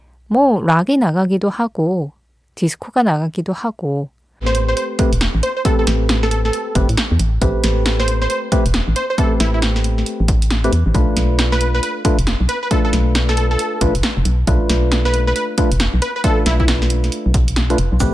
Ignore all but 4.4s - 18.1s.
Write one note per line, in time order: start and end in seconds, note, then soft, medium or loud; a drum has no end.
4.40 4.74 A1 medium
4.40 4.97 A3 medium
4.40 4.97 C4 medium
4.40 4.97 G4 medium
4.40 4.97 B4 medium
4.46 4.66 C5 medium
4.46 snare medium
4.55 closed hi-hat medium
4.68 4.74 C5 medium
4.68 snare soft
4.77 4.86 C5 medium
4.77 closed hi-hat medium
4.99 5.11 A3 loud
4.99 5.11 C4 medium
4.99 5.11 G4 medium
4.99 5.11 B4 loud
4.99 kick loud
4.99 closed hi-hat loud
5.13 5.29 E1 medium
5.13 closed hi-hat medium
5.21 snare loud
5.21 closed hi-hat medium
5.35 5.41 A1 medium
5.43 5.52 C5 medium
5.43 closed hi-hat medium
5.57 5.62 C5 medium
5.65 6.73 A3 medium
5.65 6.73 C4 medium
5.65 6.73 G4 medium
5.65 5.74 A4 medium
5.65 6.73 B4 medium
5.65 kick loud
5.65 closed hi-hat medium
5.79 5.84 A4 medium
5.87 6.51 A1 medium
5.87 snare medium
5.87 closed hi-hat loud
6.09 snare loud
6.09 closed hi-hat medium
6.23 6.28 A4 medium
6.23 snare medium
6.31 6.40 A4 medium
6.31 closed hi-hat medium
6.45 6.75 A4 medium
6.45 snare soft
6.53 closed hi-hat medium
6.75 6.86 G1 loud
6.75 6.88 A3 loud
6.75 6.88 C4 medium
6.75 6.88 G4 medium
6.75 6.88 B4 loud
6.75 kick loud
6.75 closed hi-hat loud
6.89 6.96 A2 medium
6.89 closed hi-hat medium
6.97 snare loud
6.97 closed hi-hat medium
7.11 7.18 E2 medium
7.19 7.38 A1 medium
7.19 closed hi-hat medium
7.41 7.53 A1 loud
7.41 8.50 A3 medium
7.41 8.50 C4 medium
7.41 8.50 G4 medium
7.41 8.50 B4 medium
7.41 kick loud
7.41 closed hi-hat medium
7.64 8.27 A1 medium
7.64 snare medium
7.64 closed hi-hat loud
7.86 snare loud
7.86 closed hi-hat medium
8.00 8.19 C5 medium
8.00 snare medium
8.08 closed hi-hat medium
8.22 8.27 C5 medium
8.22 snare soft
8.30 8.39 C5 medium
8.30 closed hi-hat medium
8.52 8.64 A3 loud
8.52 8.64 C4 medium
8.52 8.64 G4 medium
8.52 8.64 B4 loud
8.52 kick loud
8.52 closed hi-hat loud
8.66 8.82 E1 loud
8.66 closed hi-hat medium
8.74 snare loud
8.74 closed hi-hat medium
8.88 8.94 A1 medium
8.96 9.05 C5 medium
8.96 closed hi-hat medium
9.10 9.15 C5 medium
9.18 10.26 A3 medium
9.18 10.26 C4 medium
9.18 10.26 G4 medium
9.18 9.33 A4 medium
9.18 10.26 B4 medium
9.18 kick loud
9.18 closed hi-hat medium
9.40 10.04 A1 medium
9.40 9.49 E4 medium
9.40 snare medium
9.40 closed hi-hat loud
9.54 9.59 E4 medium
9.62 snare loud
9.62 closed hi-hat medium
9.76 snare medium
9.84 closed hi-hat medium
9.98 snare soft
10.06 closed hi-hat medium
10.20 10.70 A1 medium
10.28 kick loud
10.28 closed hi-hat medium
10.42 closed hi-hat medium
10.51 snare loud
10.51 closed hi-hat medium
10.64 10.72 A3 medium
10.64 10.72 C4 medium
10.64 10.72 G4 medium
10.64 10.72 B4 medium
10.64 closed hi-hat soft
10.72 10.83 E2 medium
10.72 closed hi-hat medium
10.86 10.93 A1 loud
10.94 11.05 B1 loud
10.94 12.03 A3 medium
10.94 12.03 D4 medium
10.94 12.03 F4 medium
10.94 12.03 B4 medium
10.94 kick loud
10.94 closed hi-hat medium
11.16 11.80 B1 medium
11.16 snare medium
11.16 closed hi-hat loud
11.39 snare loud
11.39 closed hi-hat medium
11.52 11.72 B4 loud
11.52 snare medium
11.61 closed hi-hat medium
11.74 11.80 B4 medium
11.74 snare soft
11.83 11.92 B4 medium
11.83 closed hi-hat medium
12.05 12.17 A3 loud
12.05 12.17 D4 medium
12.05 12.17 F4 medium
12.05 12.17 B4 loud
12.05 kick loud
12.05 closed hi-hat loud
12.18 12.35 F1 medium
12.18 closed hi-hat medium
12.27 snare loud
12.27 closed hi-hat medium
12.40 12.47 B1 medium
12.49 12.58 B4 medium
12.49 closed hi-hat medium
12.63 12.68 B4 medium
12.71 13.79 A3 medium
12.71 13.79 D4 medium
12.71 13.79 F4 medium
12.71 12.80 A4 medium
12.71 13.79 B4 medium
12.71 kick loud
12.71 closed hi-hat medium
12.85 12.90 A4 medium
12.93 13.57 B1 medium
12.93 snare medium
12.93 closed hi-hat loud
13.15 snare loud
13.15 closed hi-hat medium
13.29 13.34 A4 medium
13.29 snare soft
13.37 13.46 A4 medium
13.37 closed hi-hat medium
13.51 13.81 A4 loud
13.51 snare soft
13.59 closed hi-hat medium
13.81 13.92 A1 loud
13.81 13.94 A3 loud
13.81 13.94 D4 medium
13.81 13.94 F4 medium
13.81 13.94 B4 loud
13.81 kick loud
13.81 closed hi-hat loud
13.95 14.02 F1 medium
13.95 closed hi-hat medium
14.03 snare loud
14.03 closed hi-hat medium
14.17 14.24 F1 medium
14.25 14.44 B1 medium
14.25 closed hi-hat medium
14.47 14.58 B1 loud
14.47 15.56 A3 medium
14.47 15.56 D4 medium
14.47 15.56 F4 medium
14.47 15.56 B4 medium
14.47 kick loud
14.47 closed hi-hat medium
14.70 15.33 B1 medium
14.70 snare medium
14.70 closed hi-hat loud
14.92 snare loud
14.92 closed hi-hat medium
15.05 15.25 B4 loud
15.05 snare medium
15.14 closed hi-hat medium
15.27 15.33 B4 medium
15.27 snare soft
15.36 15.45 B4 medium
15.36 closed hi-hat medium
15.58 15.70 A3 loud
15.58 15.70 D4 medium
15.58 15.70 F4 medium
15.58 15.70 B4 loud
15.58 kick loud
15.58 closed hi-hat loud
15.72 15.88 F1 loud
15.72 closed hi-hat medium
15.80 snare loud
15.80 closed hi-hat medium
15.94 16.00 B1 medium
16.02 16.11 B4 medium
16.02 closed hi-hat medium
16.16 16.21 B4 medium
16.24 17.32 A3 medium
16.24 17.32 D4 medium
16.24 17.32 F4 medium
16.24 16.39 A4 medium
16.24 17.32 B4 medium
16.24 kick loud
16.24 closed hi-hat medium
16.46 17.10 B1 medium
16.46 16.55 E4 medium
16.46 snare medium
16.46 closed hi-hat loud
16.60 16.65 E4 medium
16.60 kick medium
16.68 snare loud
16.68 closed hi-hat medium
16.82 snare medium
16.90 closed hi-hat medium
17.04 snare soft
17.04 closed hi-hat soft
17.12 closed hi-hat medium
17.26 17.76 B1 medium
17.34 kick loud
17.34 closed hi-hat loud
17.48 closed hi-hat medium
17.56 snare loud
17.56 closed hi-hat medium
17.70 17.78 A3 medium
17.70 17.78 D4 medium
17.70 17.78 F4 medium
17.70 17.78 B4 medium
17.70 closed hi-hat soft
17.78 17.89 F1 medium
17.78 closed hi-hat loud
17.92 17.99 B1 loud
18.00 18.11 A1 loud
18.00 18.13 A3 medium
18.00 18.13 C4 medium
18.00 18.13 G4 medium
18.00 18.13 B4 medium
18.00 kick loud
18.00 closed hi-hat medium
18.00 shaker medium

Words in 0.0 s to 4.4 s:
뭐 락이 나가기도 하고 디스코가 나가기도 하고